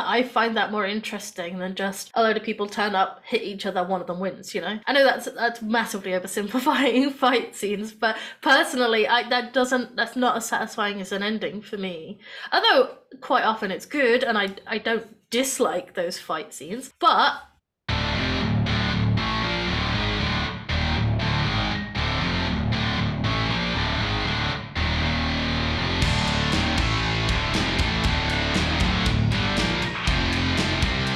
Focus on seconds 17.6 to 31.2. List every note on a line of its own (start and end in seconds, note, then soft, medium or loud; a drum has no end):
17.89 18.14 D1 medium
17.89 18.14 D2 medium
17.89 18.15 A2 medium
17.89 18.15 D3 loud
18.15 18.40 F1 medium
18.15 18.40 F2 medium
18.15 18.40 C3 medium
18.15 18.40 F3 medium
18.41 18.66 D1 medium
18.41 18.61 D2 medium
18.41 18.61 A2 medium
18.66 18.91 D1 medium
18.66 18.91 D2 medium
18.66 18.91 A2 medium
18.66 18.91 D3 medium
18.92 19.16 D1 medium
18.92 19.13 D2 medium
18.92 19.13 A2 medium
19.17 19.42 A1 medium
19.17 19.42 A2 medium
19.17 19.42 E3 medium
19.17 19.43 A3 loud
19.43 19.67 A#1 medium
19.43 19.68 A#2 medium
19.43 19.68 F3 medium
19.43 19.68 A#3 medium
19.68 19.92 D1 loud
19.68 19.93 D2 medium
19.68 19.93 A2 loud
19.68 19.93 D3 medium
19.94 20.17 G#1 medium
19.94 20.18 G#2 medium
19.94 20.19 D#3 loud
19.94 20.19 G#3 loud
20.19 20.43 D1 medium
20.19 20.44 D2 medium
20.19 20.44 A2 medium
20.19 20.44 D3 loud
20.45 muted distorted electric guitar stroke medium
20.45 muted picked electric bass stroke soft
20.69 20.94 D#1 loud
20.69 20.94 D#2 medium
20.69 20.95 A#2 medium
20.69 20.95 D#3 loud
20.96 21.19 D1 medium
20.96 21.16 D2 medium
20.96 21.16 A2 medium
21.21 21.44 D1 medium
21.21 21.46 D2 medium
21.21 21.46 A2 medium
21.21 21.46 D3 medium
21.46 21.70 G#1 medium
21.46 21.71 G#2 medium
21.46 21.71 D#3 medium
21.46 21.71 G#3 medium
21.72 muted picked electric bass stroke soft
21.72 muted distorted electric guitar stroke medium
21.96 22.19 D1 medium
21.96 22.22 D2 medium
21.96 22.22 A2 medium
21.96 22.22 D3 loud
22.20 22.45 F1 medium
22.20 22.47 F2 medium
22.20 22.48 C3 medium
22.24 22.48 F3 loud
22.48 22.71 D1 medium
22.48 22.69 D2 medium
22.48 22.69 A2 medium
22.73 22.97 D1 medium
22.73 22.98 D2 medium
22.73 22.98 A2 medium
22.73 22.98 D3 loud
22.98 23.22 D1 medium
22.98 23.19 D2 medium
22.98 23.19 A2 medium
23.24 23.48 A1 medium
23.24 23.48 A2 medium
23.24 23.48 E3 medium
23.24 23.49 A3 loud
23.49 23.73 A#1 medium
23.49 23.74 A#2 medium
23.49 23.74 F3 medium
23.49 23.74 A#3 medium
23.75 23.98 D1 medium
23.75 24.00 D2 medium
23.75 24.00 A2 loud
23.75 24.00 D3 medium
24.00 24.23 G#1 medium
24.00 24.25 G#2 medium
24.00 24.26 D#3 loud
24.00 24.26 G#3 loud
24.25 24.49 D1 medium
24.25 24.50 D2 medium
24.25 24.51 A2 medium
24.25 24.51 D3 medium
24.51 muted picked electric bass stroke soft
24.51 muted distorted electric guitar stroke medium
24.76 25.00 D#1 medium
24.76 25.00 D#2 medium
24.76 25.01 A#2 medium
24.76 25.01 D#3 medium
25.01 25.74 D#1 medium
25.01 25.76 D#2 medium
25.01 25.77 A#2 medium
25.01 25.77 D#3 medium
25.77 26.01 F1 medium
25.77 26.02 F2 medium
25.77 26.03 C3 medium
25.77 26.03 F3 loud
26.02 26.50 D1 loud
26.02 26.53 D2 medium
26.02 26.53 A2 loud
26.02 26.54 D3 loud
26.02 kick loud
26.02 crash loud
26.27 ride medium
26.52 26.77 D#1 medium
26.52 26.78 D#2 medium
26.52 26.78 A#2 loud
26.52 26.79 D#3 loud
26.52 snare loud
26.52 ride loud
26.78 27.25 A1 medium
26.78 27.29 A2 medium
26.78 27.29 E3 loud
26.78 27.29 A3 loud
26.78 kick loud
26.78 crash medium
27.29 27.53 D1 loud
27.29 27.54 D2 medium
27.29 27.55 A2 medium
27.29 27.55 D3 medium
27.29 kick loud
27.29 ride medium
27.54 27.79 F1 medium
27.54 27.79 F2 medium
27.54 27.79 C3 medium
27.54 27.80 F3 medium
27.54 snare loud
27.54 ride loud
27.79 28.03 A1 loud
27.79 28.04 A2 medium
27.79 28.05 E3 loud
27.79 28.04 A3 loud
27.79 kick loud
27.79 ride medium
28.04 28.52 D1 loud
28.04 28.55 D2 medium
28.04 28.55 A2 loud
28.04 28.56 D3 loud
28.04 kick loud
28.04 ride loud
28.30 ride medium
28.54 28.79 D#1 loud
28.54 28.81 D#2 medium
28.54 28.81 A#2 loud
28.54 28.81 D#3 loud
28.54 snare loud
28.54 ride medium
28.80 29.04 D1 loud
28.80 29.06 D2 medium
28.80 29.06 A2 loud
28.80 29.06 D3 loud
28.80 kick medium
28.80 ride medium
29.06 29.30 D1 medium
29.06 29.27 D2 medium
29.06 29.27 A2 medium
29.06 kick medium
29.06 ride loud
29.32 29.55 G1 medium
29.32 29.56 G2 medium
29.32 29.56 D3 medium
29.32 29.56 G3 medium
29.32 ride medium
29.57 29.80 A#1 medium
29.57 29.81 A#2 medium
29.57 29.82 F3 medium
29.57 29.82 A#3 loud
29.57 snare loud
29.57 ride medium
29.82 muted picked electric bass stroke soft
29.82 muted distorted electric guitar stroke medium
29.82 ride medium
30.07 30.54 F1 loud
30.07 30.56 F2 medium
30.07 30.56 C3 loud
30.07 30.57 F3 loud
30.07 kick loud
30.07 ride medium
30.33 ride medium
30.57 30.82 F1 medium
30.57 30.82 F2 medium
30.57 30.82 C3 loud
30.57 30.82 F3 loud
30.57 snare loud
30.57 ride loud
30.82 31.15 C2 loud
30.82 31.15 C3 medium
30.82 31.15 G3 loud
30.82 31.15 C4 loud
30.82 kick medium
30.82 ride medium
31.07 ride loud